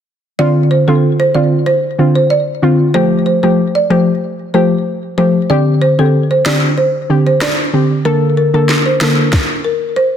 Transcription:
0.39 D3 C4 F4 D5
0.71 C5
0.88 D3 C4 F4 A4
1.20 C5
1.35 D3 C4 F4 D5
1.66 C5
1.98 D3 C4 F4
2.15 C5
2.30 D5
2.62 D3 C4 F4
2.94 F3 A3 G4 C5
3.26 C5
3.43 F3 A3 G4 C5
3.75 D5
3.90 F3 A3 G4 C5
4.54 F3 A3 G4 C5
5.18 F3 A3 G4 C5
5.50 D3 C4 G4 D5
5.82 C5
5.99 D3 C4 G4 A4
6.31 C5
6.46 D3 C4 G4 D5, snare
6.78 C5
7.09 D3 C4 G4
7.27 C5
7.41 D5, cross-stick, snare
7.73 D3 C4 G4
8.05 D3 A#3 A4 A#4
8.37 A#4
8.54 D3 A#3 A4 A#4
8.69 snare
8.86 C5
9.01 D3 A#3 A4 A#4, snare
9.33 kick, snare
9.64 A#4
9.96 C5

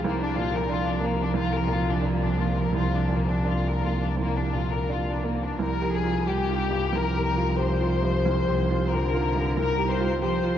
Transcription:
0.03 C2 F3 A#3
0.20 D4
0.36 A#2 F4
0.54 A#4
0.69 D4 F4
0.87 D4
1.01 A#3
1.20 D4
1.34 C2 F4
1.55 A#4
1.67 A#2 F4
1.89 D4
2.02 D4
2.06 A#3
2.22 D4
2.37 A#3 F4
2.57 A#4
2.73 C2 F4
2.94 D4
3.09 A#2 A#3
3.28 D4
3.45 D4 F4
3.67 A#4
3.81 A#3 F4
4.02 D4
4.17 C2 A#3
4.37 D4
4.53 A#2 F4
4.71 A#4
4.89 D4 F4
5.09 D4
5.25 A#3
5.42 D4
5.59 C2 F3 A#4
5.81 G4
5.95 G#4
6.04 F4
6.26 G3 G4
6.49 F4
6.70 G2
6.92 C2 F3 A#4
7.15 G4
7.25 A#4
7.37 F4
7.58 G4 C5
7.80 F4
8.03 G2
8.26 C2
8.48 G4
8.71 F4
8.92 D3 G4 A#4
9.13 F4
9.35 G2
9.56 C2 G3 A#4
9.78 G4
9.90 C5
10.00 F4
10.21 F3 G4 C5
10.44 F4

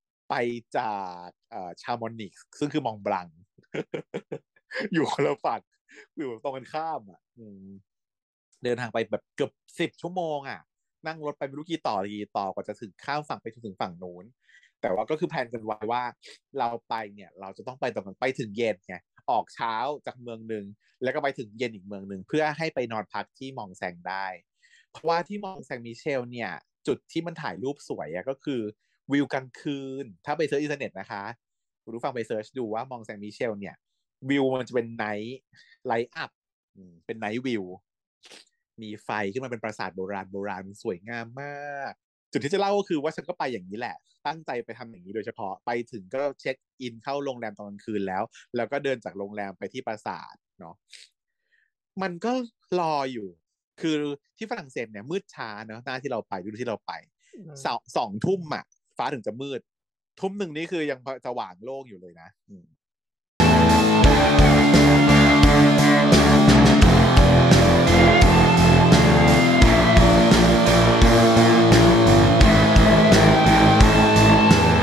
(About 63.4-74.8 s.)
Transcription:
Already playing: E2 A2 E3 A3 A5
63.69 A5, open hi-hat
64.02 D2 D3 A3 D4 G5, kick, open hi-hat
64.39 D2 F5, kick, open hi-hat
64.74 D2 F5, snare, open hi-hat
65.08 D2 D3 A3 D4, open hi-hat
65.43 D3 D5, kick, open hi-hat
65.78 D3, open hi-hat
66.12 D2, snare, open hi-hat
66.47 C2, snare
66.65 snare
66.81 F1 F2 C3 F3, kick, open hi-hat
67.16 F1 D5, kick, open hi-hat
67.51 F1 D5, snare, open hi-hat
67.86 F1 F2 C3 F3 F5, open hi-hat
68.21 F1 A5, kick, open hi-hat
68.57 F1 A5, open hi-hat
68.92 D2 F5, snare, open hi-hat
69.28 open hi-hat
69.61 A#1 A#2 F3 A#3 E5, kick, open hi-hat
69.97 A#1 D5, kick, open hi-hat
70.31 A#1 D5, snare, open hi-hat
70.66 A#1 A#2 F3 A#3, open hi-hat
71.02 A#2, kick, open hi-hat
71.37 A#2, open hi-hat
71.71 A#1, snare, open hi-hat
72.06 G1, open hi-hat
72.40 A1 A2 E3 A3 E5, kick, open hi-hat
72.76 A1 E5, kick, open hi-hat
73.11 A1 G5, snare, open hi-hat
73.45 A1 A2 E3 A3, open hi-hat
73.81 A1 A5, kick, open hi-hat
74.16 A1, open hi-hat
74.51 E2, snare, open hi-hat

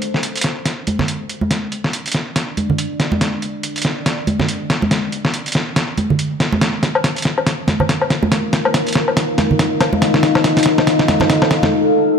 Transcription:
Already playing: D4 A4 D5
0.02 closed hi-hat
0.14 snare
0.23 closed hi-hat
0.36 closed hi-hat
0.37 closed hi-hat
0.41 snare, closed hi-hat
0.66 snare, closed hi-hat
0.87 closed hi-hat, high conga
0.99 snare, low conga
1.08 closed hi-hat
1.29 closed hi-hat
1.41 high conga
1.51 snare, closed hi-hat
1.72 closed hi-hat
1.84 snare
1.93 closed hi-hat
2.06 closed hi-hat
2.08 closed hi-hat
2.12 snare, closed hi-hat
2.36 snare, closed hi-hat
2.57 closed hi-hat, high conga
2.70 low conga
2.78 closed hi-hat
3.00 snare, closed hi-hat
3.12 high conga
3.21 snare, closed hi-hat
3.42 closed hi-hat
3.63 closed hi-hat
3.76 closed hi-hat
3.78 closed hi-hat
3.82 snare, closed hi-hat
4.06 snare, closed hi-hat
4.27 closed hi-hat, high conga
4.39 snare, low conga
4.49 closed hi-hat
4.70 snare, closed hi-hat
4.82 high conga
4.91 snare, closed hi-hat
5.12 closed hi-hat
5.25 snare
5.34 closed hi-hat
5.46 closed hi-hat
5.48 closed hi-hat
5.52 snare, closed hi-hat
5.76 snare, closed hi-hat
5.97 closed hi-hat, high conga
6.10 low conga
6.19 closed hi-hat
6.40 snare, closed hi-hat
6.52 high conga
6.61 D#4 A#4 F5, snare, closed hi-hat
6.83 snare, closed hi-hat, high bongo
6.95 low woodblock
7.04 snare, closed hi-hat
7.16 closed hi-hat
7.18 closed hi-hat
7.22 snare, closed hi-hat
7.38 high bongo, low woodblock
7.47 snare, closed hi-hat
7.68 snare, closed hi-hat, high conga
7.80 low conga, low woodblock
7.89 snare, closed hi-hat
8.02 low woodblock
8.10 snare, closed hi-hat
8.23 high bongo, high conga
8.32 snare, closed hi-hat
8.53 snare, closed hi-hat
8.65 low woodblock
8.74 snare, closed hi-hat
8.87 closed hi-hat
8.88 closed hi-hat
8.93 snare, closed hi-hat
9.08 low woodblock
9.17 snare, closed hi-hat
9.38 snare, closed hi-hat, high conga
9.51 low conga
9.59 snare, closed hi-hat
9.81 snare, closed hi-hat, low woodblock
9.93 high conga
10.02 A4, snare, closed hi-hat
10.14 snare
10.23 snare, closed hi-hat, high bongo
10.35 snare, low woodblock
10.44 snare, closed hi-hat
10.57 snare, closed hi-hat
10.59 closed hi-hat
10.63 snare, closed hi-hat
10.78 snare, high bongo, low woodblock
10.87 snare, closed hi-hat
10.99 snare
11.08 snare, closed hi-hat, high conga
11.20 snare, low conga, low woodblock
11.30 snare, closed hi-hat
11.42 snare, low woodblock
11.51 snare, closed hi-hat
11.63 snare, high bongo, high conga

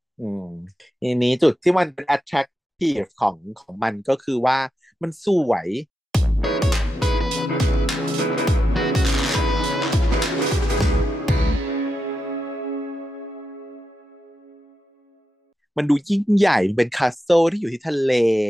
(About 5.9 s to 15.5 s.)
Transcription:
6.14 C#2 C#3 E3 B3 C#4, kick, closed hi-hat, riser
6.43 D#4 E4 G#4 B4 C#5 E6
6.62 E2 C#5, kick, closed hi-hat
6.68 G#4, closed hi-hat
6.73 clap
6.87 C#5
7.01 E2 D#4 E4 G#4 B4, kick, closed hi-hat
7.21 B4
7.31 closed hi-hat
7.49 D#4 E4 G#4 B4
7.60 C#2 D#4 E4 G#4 B4, kick, snare, closed hi-hat
7.89 clap, closed hi-hat
8.08 closed hi-hat
8.14 closed hi-hat
8.18 D#4 E4 G#4 B4, closed hi-hat
8.37 D#4 E4 G#4 B4, closed hi-hat
8.47 C#2, kick, closed hi-hat
8.76 D#4 E4 F#4 G#4 B4
8.95 C#2 F#4, kick, closed hi-hat
9.05 clap, closed hi-hat
9.10 clap
9.15 clap
9.19 clap
9.24 clap, snare
9.26 clap
9.29 clap
9.32 E2 D#4 E4 G#4 B4, kick, clap, closed hi-hat
9.64 closed hi-hat
9.83 clap
9.86 clap
9.88 clap
9.91 C#2, kick, clap, closed hi-hat
10.11 D#4 E4 G#4 B4, snare
10.23 clap, closed hi-hat
10.40 D#4 E4 G#4 B4, closed hi-hat
10.46 closed hi-hat
10.51 kick, closed hi-hat
10.69 D#4 E4 G#4 B4, closed hi-hat
10.80 C#2 C#3 B3 C#4 D#4 E4 G#4 B4, kick, snare
10.91 G#4
11.01 C#5
11.08 E5
11.28 C#2 D#4 E4 G#4 B4, kick, crash

